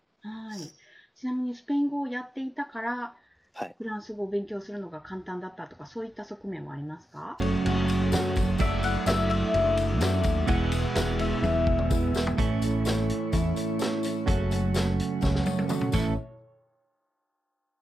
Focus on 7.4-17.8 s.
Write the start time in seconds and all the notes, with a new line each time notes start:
Already playing: F#1 F#2 C#3 F#3 A3 C#4 F#4 A4 C#5 F#5 C#6
7.41 F#3 A3 C#4 F#4 C#5, ride
7.64 F#1 F#2 C#3 F#3 A3 C#4 F#4 A4 C#5 F#5, ride
7.88 ride, tambourine
8.12 F#2 F#3 A3 C#4 F#4 A4 C#5 F#5, snare, ride, tambourine
8.36 F#1, kick, ride, tambourine
8.58 F#1 F#3 A3 D4 E4 F#4 A4 D5 E5 F#5 D6, kick, ride, tambourine
8.83 A3 D4 E4 F#5, ride, tambourine
9.06 F#1 F#3 A3 D4 F#4 A4 D5 E5, snare, ride, tambourine
9.10 E4
9.30 E5, ride
9.54 F#1 F#3 A3 D4 E4 F#4 A4 D5 E5, ride
9.77 ride, tambourine
10.00 F#2 F#3 A3 D4 E4 F#4 A4 D5 E5, snare, ride, tambourine
10.24 D#2, kick, ride, tambourine
10.47 E1 E2 B2 E3 G#3 B3 E4 G#4 B4 E5 F#5 G#5 E6, kick, ride, tambourine
10.72 E3 G#3 B3 E4, ride, tambourine
10.94 E1 E3 G#3 B3 E4 G#4 B4 E5, snare, ride, tambourine
10.98 E4
11.19 E3 G#3 B3 E4 E5, ride, tambourine
11.42 E1 E2 B2 E3 G#3 B3 E4 G#4 B4 E5, high tom, tambourine
11.67 kick
11.79 mid tom
11.90 E2 E3 G#3 B3 E4 G#4 B4 E5, kick, tambourine
12.13 E1, snare, tambourine
12.27 floor tom
12.38 A1 A2 E3 A3 C#4 E4 A4 C#5 E5 C#6, kick, closed hi-hat, tambourine
12.62 A3 C#4 E4, closed hi-hat, tambourine
12.84 E3 A3 C#4 E4 A4 C#5, snare, closed hi-hat, tambourine
13.10 closed hi-hat
13.32 E2 A2 E3 A3 C#4 E4 A4 C#5, kick, closed hi-hat, tambourine
13.55 E4 A4 C#5, closed hi-hat, tambourine
13.78 E3 A3 C#4 E4 A4 C#5, snare, closed hi-hat, tambourine
14.03 A3 C#4 E4, closed hi-hat, tambourine
14.26 F#1 F#2 C#3 F#3 A3 C#4 F#4 A4 C#5 F#5, kick, closed hi-hat, tambourine
14.50 F#3 A3 C#4 F#4, closed hi-hat, tambourine
14.74 F#3 A3 C#4 F#4 A4 C#5, snare, closed hi-hat, tambourine
15.00 closed hi-hat
15.21 C#2 F#2 C#3 F#3 A3 C#4 F#4 A4 C#5, kick, snare, tambourine
15.35 snare
15.45 F#4 A4 C#5, high tom, tambourine
15.59 high tom
15.68 F#3 A3 C#4 F#4 A4 C#5, mid tom, tambourine
15.81 mid tom
15.92 A1 A2 E3 A3 C#4 E4 A4 C#5 E5, kick, crash, tambourine